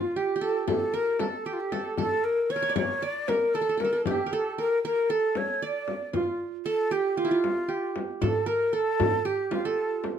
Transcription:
Already playing: F4
0.16 G4
0.36 G4
0.41 A4
0.68 A4, frame drum
0.94 A#4
1.19 A4, frame drum
1.46 G4
1.53 F4
1.60 G4
1.72 A4, frame drum
1.97 A4, frame drum
2.24 A#4
2.50 C#5
2.56 A#4
2.63 C#5
2.69 D5
2.76 C#5, frame drum
3.02 D5
3.28 A#4, frame drum
3.54 A4
3.61 A4
3.69 A4
3.77 A4 A#4, frame drum
3.85 A4
3.93 A4
4.06 G4, frame drum
4.26 A#4
4.33 A4
4.58 A#4
4.84 A#4
5.10 A4
5.35 C#5, frame drum
5.62 D5
5.88 frame drum
6.13 F4, frame drum
6.66 A4
6.91 G4
7.17 F4
7.25 E4
7.31 F4
7.44 frame drum
7.69 G4
7.96 frame drum
8.21 A4, frame drum, darbuka dum
8.46 A#4
8.73 A4, darbuka ka
9.00 frame drum, darbuka dum
9.25 G4
9.51 F4, darbuka tek, frame drum
9.65 A4, darbuka ka
10.04 darbuka tek, frame drum

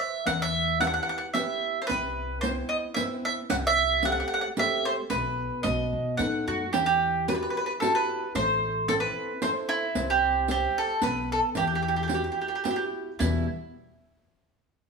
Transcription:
Already playing: B4 C5 E5
0.00 E5
0.25 E2 E3 F#5, riq
0.42 E5
0.80 E4 G4 B4 F#5, riq
0.87 F#5
0.94 F#5
1.03 F#5
1.09 F#5
1.18 F#5
1.34 E4 G4 B4 E5, riq
1.82 C5
1.87 C2 C3 B4, riq
2.41 B3 C4 E4 C5, riq
2.69 D#5
2.94 B3 C4 E4 E5, riq
3.25 E5
3.50 C2 C3 F#5, riq
3.67 E5
4.03 A3 C4 G4 F#5, riq
4.12 F#5
4.20 F#5
4.28 F#5
4.34 F#5
4.41 F#5
4.57 A3 C4 G4 E5, riq
4.85 C5
5.10 B1 B2 B4, riq
5.63 B1 B2 D#5, riq
5.93 B2
6.17 A2 A3 B3 D#4 F#5, riq
6.47 F#2 F#4
6.73 E2 E3 G4, riq
6.86 G4
7.28 E4 F#4 G4 B4, riq
7.35 B4
7.43 B4
7.50 B4
7.57 B4
7.66 B4
7.80 E4 F#4 G4 A4, riq
7.95 B4
8.35 A1 A3 C5, riq
8.88 C4 E4 A4, riq
9.00 B4
9.42 E4 A4 C5, riq
9.69 E4
9.95 C2 C4, riq
10.10 G4
10.48 G4 C5 E5, riq
10.78 A4
11.02 B1 B3 B4, riq
11.32 A4
11.55 E2 E3 G4, riq
11.67 G4
11.75 G4
11.82 G4
11.88 G4
11.96 G4
12.03 G4
12.08 E4 F#4 G4, riq
12.14 G4
12.24 G4
12.32 G4
12.41 G4
12.48 G4
12.55 G4
12.64 E4 F#4 G4, riq
12.71 G4
12.76 G4
13.19 E2 B2 G3 B3 E4, riq

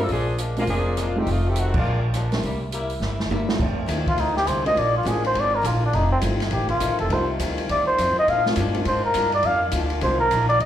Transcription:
0.01 F3 A#3 D4 A4
0.09 A#1 A#2 F3 G#3 A#3 D4 G#4, kick, open hi-hat
0.38 A#2 F3 G#3 D4, closed hi-hat
0.56 G#3 A#3 C4 D4 F4, open hi-hat
0.67 F1 A#2 F3 G#3 A#3 D4 G#4, kick, open hi-hat
0.97 A#2 F3 G#3 D4, cross-stick, closed hi-hat
1.01 A#3 D4 F4
1.15 D#3 G3 G#3 A3 C4 D#4 F4 G4
1.27 F1 F2 D#3 A3 C4, kick, open hi-hat
1.31 C4 D#4 F4
1.47 D#3 A3 C4 G4
1.56 F2 D#3 A3 C4 F#4, closed hi-hat
1.74 B1 D4, kick, crash
1.78 G#3 A#3 F4
1.85 A#1 A#2 F3 G#3 D4
2.14 A#2 F3 G#3 D4, cross-stick, closed hi-hat
2.32 G3 A#3 C4 D4 E4, snare, open hi-hat
2.43 C2 C3 G3 A#3 E4, kick, open hi-hat
2.72 C3 G3 A#3 E4, closed hi-hat
2.90 open hi-hat
2.99 G1 C3 G3, snare
3.04 A#3 E4
3.20 snare
3.29 G1 C3 G3 A#3 E4, high tom
3.48 G3 A3 C4 D#4 F4, snare
3.58 F2 D#3 A3 C4 F4, kick, crash
3.62 C4
3.86 D#2 F2 D#3 A3 C4, kick, hi-hat pedal, ride
4.07 F4, kick, ride
4.16 D2 F2 D#3 A3 C4 D#4, kick, ride
4.37 G4, snare
4.46 C2 F2 D#3 A3 C4 C5, kick, hi-hat pedal, ride
4.65 G#3 A#3 C4 D4 F4 D#5, ride
4.74 A#1 A#2 F3 G#3 D4, kick, ride
4.78 D3 G#3 A#3 D5
4.97 F4
5.03 A1 A#2 F3 G#3 A#3 C4 D4 F4, kick, hi-hat pedal, ride
5.07 G#4
5.24 C5, ride
5.34 G#1 A#2 F3 G#3 D4, kick, ride
5.40 D5
5.55 A#4
5.62 A#1 A#2 F3 G#3 D4, kick, hi-hat pedal, ride
5.67 F4
5.86 D4
5.92 F1 F2 D#3 A3 C4 D#4 F4, kick, ride
6.12 C4
6.21 G1 F2 D#3 G3 A3 C4 D#4 F4, kick, hi-hat pedal, ride
6.40 snare, ride
6.50 A1 F2 D#3 A3 C4 G4, kick, ride
6.68 F4, ride
6.80 A#1 F2 D#3 A3 C4, kick, hi-hat pedal, ride
6.89 A1
6.99 F1 A4, ride
7.09 C2 F2 D#3 G3 A3 C4 D#4, kick, ride
7.13 F4 C5
7.39 D2 F2 D#3 A3 C4, kick, hi-hat pedal, ride
7.58 ride
7.69 D#2 F2 D#3 A3 C4 D5, kick, ride
7.87 C5, muted upright bass stroke
7.98 F2 D#3 A3 C4, kick, hi-hat pedal, ride
8.18 D#5, muted upright bass stroke
8.27 A#2 D3 F3 G#3 A#3 F5, kick, ride
8.32 D4
8.46 G#3 A#3 C4 D4 F4, snare
8.56 G2 A#2 F3, kick, hi-hat pedal, ride
8.60 G#3 D4
8.74 G#3 A#3 C4 D4 F4, ride
8.85 G#2 A#2 F3 G#3 D4 C5, kick, ride
9.05 A#4
9.14 G2 A#2 F3, kick, hi-hat pedal, ride
9.18 G#3 D4
9.32 D5, ride
9.43 F2 A#2 F3 G#3 F5, kick, ride
9.48 D4
9.71 D2 A#2 F3 G#3 D4, kick, hi-hat pedal, ride
9.90 ride
10.01 C2 A#2 F3 G#3 A#3 C4 D4 F4 C5, kick, ride
10.20 A#4
10.30 A#1 A#2 F3 G#3 D4, kick, hi-hat pedal, ride
10.49 D5, ride
10.59 F1 F2 D#3 A3 C4 D#5, kick, ride

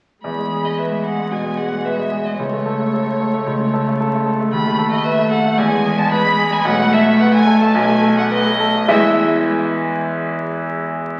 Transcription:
0.23 E2 G#3 B5
0.38 G#3
0.52 G#4
0.64 G#3 D#5
0.78 B4 E5
0.91 G#3
1.05 G#4 F#5
1.18 G#3
1.31 B2 G#5
1.44 G#3
1.57 G#4 F#5
1.71 G#3
1.85 B4 E5
1.98 G#3
2.11 G#4
2.25 G#3 D#5
2.38 C#2 A3 C#5
2.53 A3
2.66 A4
2.80 A3
2.94 A4
3.07 A3
3.20 A4
3.33 A3
3.46 C#2
3.60 C#3
3.73 A4
3.87 A3
4.01 A4
4.13 A3
4.26 A4
4.40 A3
4.52 D#2 B5
4.66 A3
4.78 A4
4.91 A3 D#5
5.04 B4 E5
5.18 A3
5.31 A4 F#5
5.46 A3
5.58 E2 G#3 G#5
5.72 G#3
5.86 G#4
5.98 G#3 A5
6.12 B4 B5
6.25 G#3
6.38 G#4
6.51 G#3 G#5
6.65 B1 A3 F#5
6.79 A3
6.93 A4 E5
7.07 A3
7.21 B4 F#5
7.33 A3 G#5
7.47 A4
7.61 A3 A5
7.75 B1 G#5
7.89 A3
8.02 A4
8.17 A3 F#5
8.31 B4 D#5
8.46 A3
8.60 A4
8.75 A3
8.88 E2 E3 G#3 E4 B4 E5

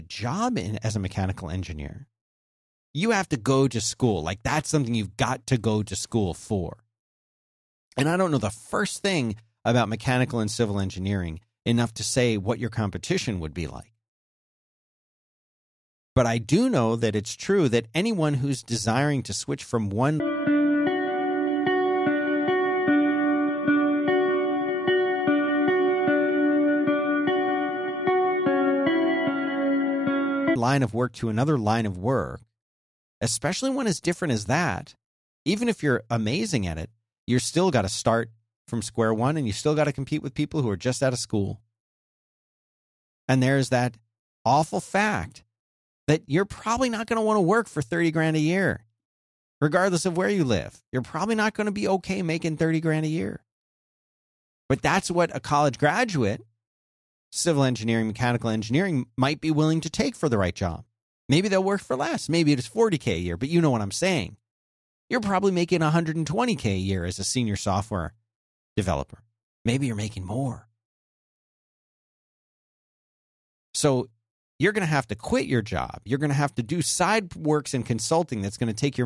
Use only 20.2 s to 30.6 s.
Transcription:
Already playing: D4
20.47 D4
20.87 F#4
21.67 F#4
22.06 D4
22.48 F#4
22.88 D4
23.68 D4
24.08 F#4
24.88 F#4
25.27 D4
25.68 F#4
26.07 D4
26.87 D4
27.27 F#4
28.07 F#4
28.46 C#4
28.86 E4
29.27 C#4
30.07 C#4
30.47 E4

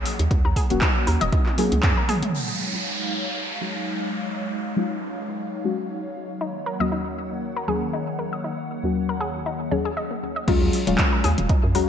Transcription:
Already playing: F#3 A#3 C#5 F#5
0.06 open hi-hat
0.19 D#2, closed hi-hat
0.31 D#2, kick, closed hi-hat
0.45 D#2 A#4
0.56 G#4, kick, open hi-hat
0.70 D#1 F#3 A#3 C#4 F#4, closed hi-hat
0.81 D#4, kick, clap, closed hi-hat
1.07 D#2 A#4, open hi-hat
1.21 D#1 D#5, closed hi-hat
1.32 D#4, kick, closed hi-hat, high tom
1.46 clap, high tom
1.58 F#3 A#3 C#4 G#4, open hi-hat, high tom
1.72 C#2, closed hi-hat, mid tom
1.83 F#2, kick, clap, closed hi-hat, mid tom
1.97 A#4
2.09 G#4, mid tom, open hi-hat
2.23 closed hi-hat, mid tom
2.34 F#3 G#3 D#4 C#5 F5, downlifter
2.73 F#3 G#3 C#4 D#4 F4
3.61 F#3 G#3 C#4 D#4 F#4
4.76 F#3 G#3 C#4 D#4 F4
5.64 F#3 G#3 C#4 D#4 F#4
6.41 D#3 A#3 D#4 F#5
6.66 A#4
6.80 D#2 F#3 A#3 C#4 F#4 D#5
6.92 D#4
7.57 A#4
7.68 D#2 F#3 A#3 C#4 G#4
7.93 D#4
8.19 A#4
8.33 D#5
8.44 D#4
8.83 D#2 F#3 A#3 C#4 F#4
9.09 A#4
9.21 G#4
9.46 D#4
9.71 D#2 F#3 A#3 C#4 G#4
9.85 G#4
9.97 D#5
10.11 A#3
10.36 D#5
10.47 D#2 F#3 G#3 C#4 D#4 F4 C#5 F5, kick, closed hi-hat, crash
10.62 D#2
10.73 open hi-hat
10.87 D#1 F#3 G#3 C#4 F4, closed hi-hat
10.98 kick, clap, closed hi-hat
11.13 A#4
11.24 D#2 G#4, open hi-hat
11.38 D#1, closed hi-hat
11.49 D#4, kick, closed hi-hat
11.64 F#2
11.75 D#2 F#3 G#3 C#4 F#4 A#4, open hi-hat

